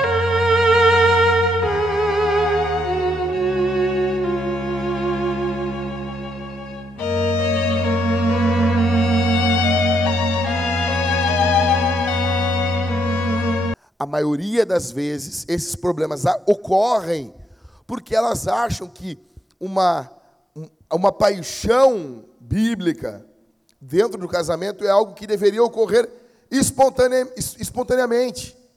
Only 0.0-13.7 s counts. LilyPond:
<<
  \new Staff \with { instrumentName = "Violin" } { \time 4/4 \key fis \major \tempo 4 = 71 ais''2 b''4 ais''4 | gis''4 gis''2~ gis''8. r16 | dis''4 cis''4 fis''4. ais''8 | aes''2 fis''4 cis''4 | }
  \new Staff \with { instrumentName = "Violin" } { \time 4/4 \key fis \major fis''2 fis''2 | cis''4 cis''2~ cis''8. r16 | ais'8 cis''8 ais'8 b'8 cis''4 dis''8 cis''8 | f''8 cis''8 ees''8 cis''4. b'8 ais'8 | }
  \new Staff \with { instrumentName = "Viola" } { \time 4/4 \key fis \major ais'2 gis'4. fis'8 | fis'4 eis'2~ eis'8 r8 | ais1 | ces'2. ais4 | }
  \new Staff \with { instrumentName = "Cello" } { \clef bass \time 4/4 \key fis \major fis,2 dis,2 | cis,2.~ cis,8. r16 | fis,1 | f,2 fis,2 | }
>>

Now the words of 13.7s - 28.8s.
a maioria das vezes, esses problemas ocorrem porque elas acham que uma, uma paixão bíblica dentro do casamento é algo que deveria ocorrer espontaneamente,